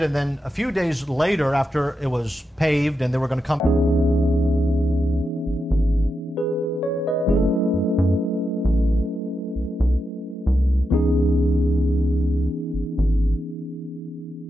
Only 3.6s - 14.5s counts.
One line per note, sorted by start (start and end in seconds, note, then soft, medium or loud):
3.60 7.23 E3 medium
3.60 7.23 B3 medium
3.60 3.87 C#5 medium
3.60 3.86 E5 medium
3.64 5.21 C#2 loud
3.64 7.24 C#4 medium
3.64 7.24 D#4 medium
3.64 6.34 G#4 medium
5.46 5.56 G#1 soft
5.71 6.07 G#1 medium
6.37 6.80 G#4 medium
6.37 6.80 B4 medium
6.83 7.06 C#5 medium
7.07 7.50 B4 medium
7.07 7.50 D#5 medium
7.26 7.47 F#1 loud
7.26 10.87 F#3 medium
7.26 10.87 A3 medium
7.26 10.87 C#4 medium
7.26 10.88 E4 medium
7.26 7.36 G#4 medium
7.36 10.92 A4 medium
7.74 7.83 F#2 medium
7.98 8.15 F#2 loud
8.65 9.01 A1 loud
9.56 9.65 B1 soft
9.80 9.96 B1 medium
10.46 10.82 C2 medium
10.90 12.48 C#2 loud
10.90 14.50 E3 medium
10.90 14.50 B3 medium
10.90 14.50 C#4 medium
10.90 14.50 D#4 medium
10.90 14.50 G#4 medium
12.74 12.83 G#1 soft
12.98 13.34 G#1 medium